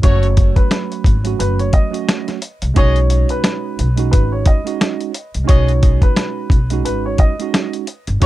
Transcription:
0.02 upright bass F#1, tine electric piano F#3 A3 C#4 F#4, trumpet section A3 F#4 C#5, upright piano C#5, kick, closed hi-hat
0.23 closed hi-hat
0.37 kick, closed hi-hat
0.56 upright piano B4, kick, closed hi-hat
0.71 snare, closed hi-hat
0.92 closed hi-hat
1.04 upright bass G#1, kick, closed hi-hat
1.24 tine electric piano F#3 A3 C#4 F#4, closed hi-hat
1.39 upright bass F#1, upright piano B4, closed hi-hat
1.59 upright piano C#5, closed hi-hat
1.73 upright piano D#5, kick, closed hi-hat
1.90 tine electric piano F#3 A3 C#4 F#4, closed hi-hat
2.09 snare, closed hi-hat
2.28 snare, closed hi-hat
2.42 closed hi-hat
2.62 upright bass C2, closed hi-hat
2.74 upright bass B1, tine electric piano G#3 C#4 D#4 F#4, trumpet section B3 G#4 D#5, upright piano C#5, kick, closed hi-hat
2.96 closed hi-hat
3.10 closed hi-hat
3.29 upright piano B4, closed hi-hat
3.44 snare, closed hi-hat
3.79 upright bass B1, closed hi-hat
3.96 tine electric piano G#3 C#4 D#4 F#4, closed hi-hat
4.11 upright bass G#1, upright piano B4, kick, closed hi-hat
4.32 upright piano C#5
4.46 upright piano D#5, kick, closed hi-hat
4.64 tine electric piano G#3 C#4 D#4 F#4, closed hi-hat
4.81 snare, closed hi-hat
5.01 closed hi-hat
5.14 closed hi-hat
5.34 upright bass C2, closed hi-hat
5.44 tine electric piano G#3 C#4 D#4 F#4, trumpet section B3 G#4 D#5, upright piano C#5
5.49 upright bass B1, kick, closed hi-hat
5.68 closed hi-hat
5.83 kick, closed hi-hat
6.02 upright piano B4, kick, closed hi-hat
6.16 snare, closed hi-hat
6.50 upright bass B1, kick, closed hi-hat
6.70 tine electric piano G#3 C#4 D#4 F#4, closed hi-hat
6.85 upright bass G#1, upright piano B4, closed hi-hat
7.06 upright piano C#5
7.18 upright piano D#5, kick, closed hi-hat
7.39 tine electric piano G#3 C#4 D#4 F#4, closed hi-hat
7.54 snare, closed hi-hat
7.73 closed hi-hat
7.87 closed hi-hat
8.07 upright bass G1, closed hi-hat
8.20 tine electric piano F#3 A3, trumpet section A3 F#4 C#5, kick, closed hi-hat

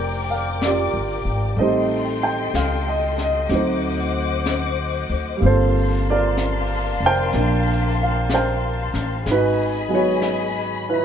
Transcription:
Already playing: upright bass F1, grand piano G3 C4 D4 F4 G4 C5 D5 G5, string section A#4 D5 G5 D6
0.30 grand piano F5
0.62 grand piano F4 G4 D5, brush sweep, snare, hi-hat pedal
0.94 upright bass G1
1.25 upright bass G#1
1.56 upright bass A1, grand piano G3 A3 C4 D#5, string section A4 D#5 G5 C6, brush sweep
1.61 grand piano D#4 G4 C5
2.23 grand piano G5
2.54 upright bass C#2, grand piano F5, brush sweep, snare, hi-hat pedal
2.88 grand piano D#5
3.18 grand piano D#5, snare
3.49 upright bass D2, grand piano F#3 A3 C4 D#4, string section C5 F#5 D6, brush sweep, snare
3.54 grand piano D#4 F#4 C5
4.46 brush sweep, snare, hi-hat pedal
5.10 upright bass D2
5.37 grand piano G3
5.41 upright bass G1, grand piano A#3 C4, string section A#3 F5 A5 C6, brush sweep
5.46 grand piano F4 A4 C5
6.10 grand piano F4 A#4 D5
6.37 brush sweep, snare, hi-hat pedal
7.00 upright bass F1
7.06 grand piano A#4 C5 G5
7.33 upright bass A#1, grand piano A#3 D4, brush sweep, snare
8.03 grand piano F5
8.30 brush sweep, snare, hi-hat pedal
8.34 grand piano A#4 C5 G5
8.94 upright bass A1, snare
9.24 upright bass G#1, string section G#4 D#5 G#5 B5, brush sweep, snare
9.30 grand piano D#4 F#4 B4
9.89 grand piano F#3 G#3 B3 D#5
9.94 grand piano F#4 C#5
10.22 brush sweep, snare, hi-hat pedal
10.89 grand piano E4 F4 B4

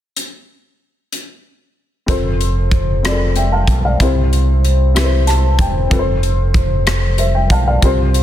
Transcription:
0.17 closed hi-hat
1.12 closed hi-hat
2.06 fingered electric bass F1, upright piano C4 F4 A4 C5, kick, closed hi-hat
2.41 closed hi-hat
2.71 kick, closed hi-hat
3.03 upright piano C4 F4 G#4 D5, cross-stick, closed hi-hat
3.11 upright piano A4
3.36 upright piano E5 G5, closed hi-hat
3.52 upright piano F5 A5
3.67 fingered electric bass B1, kick, closed hi-hat
3.85 upright piano D5 F5
4.00 fingered electric bass C2, upright piano C3 C4 E4 G4 C5, kick, closed hi-hat
4.33 closed hi-hat
4.65 closed hi-hat
4.94 upright piano C4 E4 G4 B4, cross-stick, closed hi-hat
5.04 upright piano C5
5.27 upright piano A5, cross-stick, closed hi-hat
5.59 fingered electric bass E1, upright piano G5, kick, closed hi-hat
5.89 fingered electric bass F1, upright piano C4 F4 A4 B4, kick, closed hi-hat
5.99 upright piano C5
6.23 closed hi-hat
6.54 kick, closed hi-hat
6.87 cross-stick, closed hi-hat
7.18 upright piano C5 E5, closed hi-hat
7.35 upright piano E5 G5
7.50 fingered electric bass B1, upright piano F5 A5, kick, closed hi-hat
7.68 upright piano D5 F5
7.81 fingered electric bass C2, upright piano C3 C4 F4 G4 C5, kick, closed hi-hat
8.14 closed hi-hat

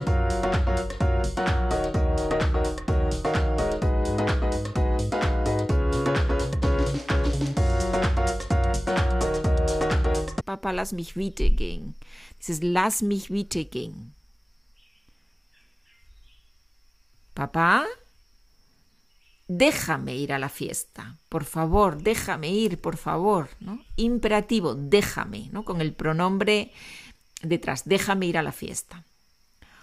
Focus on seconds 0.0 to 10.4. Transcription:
0.07 fm bass F#2, grand piano F#3 F4 F#4 A#4 C#5 F5, kick, closed hi-hat
0.30 fm bass F#1, closed hi-hat, open hi-hat
0.43 grand piano F#3 F4 F#4 A#4 C#5 F5, closed hi-hat
0.53 fm bass F#2, kick, snare, clap, closed hi-hat
0.67 grand piano F#3 F4 F#4 A#4 C#5 F5
0.77 fm bass F#1, closed hi-hat, open hi-hat
0.90 cross-stick, snare, closed hi-hat
1.00 fm bass F#2, grand piano F#3 F4 F#4 A#4 C#5 F5, kick, closed hi-hat
1.23 fm bass F#1, closed hi-hat, open hi-hat
1.37 grand piano F#3 F4 F#4 A#4 C#5 F#5, snare, closed hi-hat
1.47 fm bass F#2, kick, snare, clap, closed hi-hat
1.71 fm bass D#1, grand piano D#3 D#4 F#4 A#4 C#5 D#5, closed hi-hat, open hi-hat
1.84 snare, closed hi-hat
1.94 fm bass D#2, grand piano D#3 D#4 F#4 A#4 C#5 D#5, kick, closed hi-hat
2.17 fm bass D#1, snare, closed hi-hat, open hi-hat
2.31 grand piano D#3 D#4 F#4 A#4 C#5 D#5, cross-stick, closed hi-hat
2.40 fm bass D#2, kick, snare, clap, closed hi-hat
2.54 grand piano D#3 D#4 F#4 A#4 C#5 D#5
2.65 fm bass D#1, closed hi-hat, open hi-hat
2.78 cross-stick, closed hi-hat
2.88 fm bass D#2, grand piano D#3 D#4 F#4 A#4 C#5 D#5, kick, closed hi-hat
3.11 fm bass D#1, snare, closed hi-hat, open hi-hat
3.25 grand piano D#3 D#4 F#4 A#4 C#5 F5, cross-stick, snare, open hi-hat
3.34 fm bass D#2, kick, snare, clap, closed hi-hat
3.58 fm bass D#1, grand piano G#3 D#4 F#4 A#4 C#5 D#5, closed hi-hat, open hi-hat
3.71 snare, closed hi-hat
3.82 fm bass G#1, grand piano G#3 D#4 F#4 G#4 B4 D#5, kick, closed hi-hat
4.05 fm bass G#2, closed hi-hat, open hi-hat
4.18 grand piano G#3 D#4 F#4 G#4 B4 D#5, closed hi-hat
4.28 fm bass G#1, kick, snare, clap, closed hi-hat
4.42 grand piano G#3 D#4 F#4 G#4 B4 D#5
4.52 fm bass G#2, closed hi-hat, open hi-hat
4.64 cross-stick, snare, closed hi-hat
4.75 fm bass G#1, grand piano G#3 D#4 F#4 G#4 B4 D#5, kick, closed hi-hat
4.98 fm bass G#2, closed hi-hat, open hi-hat
5.12 grand piano G#3 D#4 F#4 G#4 B4 F5, snare, closed hi-hat
5.22 fm bass G#1, kick, snare, clap, closed hi-hat
5.46 fm bass G#2, grand piano D#4 F#4 G#4 B4 D#5, closed hi-hat, open hi-hat
5.58 snare, closed hi-hat
5.69 fm bass C#2, grand piano C#3 C#4 F4 G#4 B4 C#5, kick, closed hi-hat
5.92 fm bass C#3, snare, closed hi-hat, open hi-hat
6.06 grand piano C#3 C#4 F4 G#4 B4 C#5, cross-stick, closed hi-hat
6.16 fm bass C#2, kick, snare, clap, closed hi-hat
6.29 grand piano C#3 C#4 F4 G#4 B4 C#5, clap
6.40 fm bass C#3, snare, closed hi-hat, open hi-hat
6.53 kick, cross-stick, closed hi-hat
6.62 fm bass C#2, grand piano C#3 C#4 F4 G#4 B4 C#5, kick, snare, closed hi-hat
6.79 snare
6.86 fm bass C#3, snare, closed hi-hat, open hi-hat
6.94 snare
7.00 open hi-hat
7.09 fm bass C#2, grand piano C#3 C#4 F4 G#4 B4 C#5, kick, snare, clap, closed hi-hat
7.23 snare, closed hi-hat
7.25 snare
7.33 fm bass C#3, open hi-hat
7.41 snare
7.46 closed hi-hat
7.57 fm bass F#2, grand piano F#3 F4 F#4 A#4 C#5 F5, kick, closed hi-hat, crash, shaker
7.70 closed hi-hat
7.80 fm bass F#1, closed hi-hat, open hi-hat, shaker
7.93 grand piano F#3 F4 F#4 A#4 C#5 F5, closed hi-hat, shaker
8.03 fm bass F#2, kick, snare, clap, closed hi-hat, shaker
8.17 grand piano F#3 F4 F#4 A#4 C#5 F5, closed hi-hat
8.27 fm bass F#1, closed hi-hat, open hi-hat, shaker
8.40 cross-stick, snare, closed hi-hat, shaker
8.50 fm bass F#2, grand piano F#3 F4 F#4 A#4 C#5 F5, kick, closed hi-hat, shaker
8.64 closed hi-hat
8.74 fm bass F#1, closed hi-hat, open hi-hat, shaker
8.87 grand piano F#3 F4 F#4 A#4 C#5 F#5, snare, closed hi-hat, shaker
8.97 fm bass F#2, kick, snare, clap, closed hi-hat, shaker
9.11 closed hi-hat
9.21 fm bass D#1, grand piano D#3 D#4 F#4 A#4 C#5 D#5, closed hi-hat, open hi-hat, shaker
9.34 snare, closed hi-hat, shaker
9.44 fm bass D#2, grand piano D#3 D#4 F#4 A#4 C#5 D#5, kick, closed hi-hat, shaker
9.57 closed hi-hat
9.67 fm bass D#1, snare, closed hi-hat, open hi-hat, shaker
9.81 grand piano D#3 D#4 F#4 A#4 C#5 D#5, cross-stick, closed hi-hat, shaker
9.91 fm bass D#2, kick, snare, clap, closed hi-hat, shaker
10.04 grand piano D#3 D#4 F#4 A#4 C#5 D#5, closed hi-hat
10.15 fm bass D#1, closed hi-hat, open hi-hat, shaker
10.28 cross-stick, closed hi-hat, shaker
10.38 fm bass D#2, grand piano D#3 D#4 F#4 A#4 C#5 D#5, kick, closed hi-hat

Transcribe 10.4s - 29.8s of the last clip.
Papa, lass mich bitte gehen. Dices, lass mich bitte gehen. Papá, déjame ir a la fiesta, por favor, déjame ir, por favor, ¿no? Imperativo, déjame, ¿no? Con el pronombre detrás, déjame ir a la fiesta.